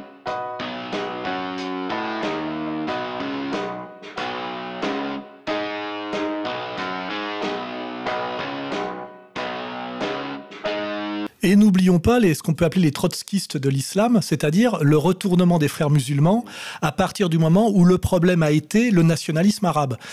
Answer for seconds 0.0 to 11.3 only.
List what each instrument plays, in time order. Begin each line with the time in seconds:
Already playing: upright piano F#4 B4 D#5
0.26 upright piano F#4 B4 D#5, kick, closed hi-hat
0.60 picked electric bass B1, overdriven electric guitar B2 F#3 B3, kick
0.91 upright piano F#4 B4 D#5, snare, closed hi-hat
1.24 picked electric bass F#2, overdriven electric guitar F#3 C#4 F#4, upright piano F#4 C#5 F#5, kick
1.58 closed hi-hat
1.89 picked electric bass A2, overdriven electric guitar A3 E4 A4, upright piano F#4 B4 D#5 B5, kick
2.02 upright piano G#5
2.21 picked electric bass D#2, overdriven electric guitar D#3 A#3 D#4, upright piano D#4 A#4 D#5 F#5, snare, closed hi-hat
2.46 upright piano E5
2.66 upright piano D#5
2.87 picked electric bass B1, overdriven electric guitar B2 F#3 B3, upright piano F#4 B4 D#5, kick, closed hi-hat
3.20 picked electric bass C#2, overdriven electric guitar C#3 G#3 C#4, kick
3.51 picked electric bass B1, overdriven electric guitar B2 F#3, upright piano F#4 B4 D#5, snare, closed hi-hat
4.02 snare
4.16 picked electric bass B1, overdriven electric guitar B2 F#3 B3, upright piano F#4 B4 F#5, kick, closed hi-hat
4.82 picked electric bass C#2, overdriven electric guitar C#3 G#3 C#4, upright piano F#4 B4 D#5, snare, closed hi-hat
5.47 picked electric bass G#2, overdriven electric guitar G#3 D#4 G#4, upright piano D#4 G#4 D#5, kick, closed hi-hat
6.13 upright piano D#4 G#4 D#5, snare, closed hi-hat
6.44 picked electric bass B1, overdriven electric guitar B2 F#3 B3, upright piano F#4 B4 D#5, kick
6.78 picked electric bass F#2, overdriven electric guitar F#3 C#4 F#4, kick, closed hi-hat
7.09 picked electric bass G#2, overdriven electric guitar G#3 D#4 G#4
7.40 picked electric bass B1, overdriven electric guitar B2 F#3 B3, upright piano F#4 B4 D#5, snare, closed hi-hat
8.05 picked electric bass B1, overdriven electric guitar B2 F#3 B3, upright piano F#4 B4 D#5, kick, closed hi-hat
8.39 picked electric bass C#2, overdriven electric guitar C#3 G#3 C#4, kick
8.71 picked electric bass B1, overdriven electric guitar B2 F#3, upright piano F#4 B4 D#5, snare, closed hi-hat
9.36 picked electric bass B1, overdriven electric guitar B2 F#3 B3, upright piano F#4 B4 D#5, kick, closed hi-hat
10.00 picked electric bass C#2, overdriven electric guitar C#3 G#3 C#4, upright piano F#4 B4 D#5, snare, closed hi-hat
10.50 snare
10.64 picked electric bass G#2, overdriven electric guitar G#3 D#4 G#4, upright piano D#4 G#4 D#5, kick, closed hi-hat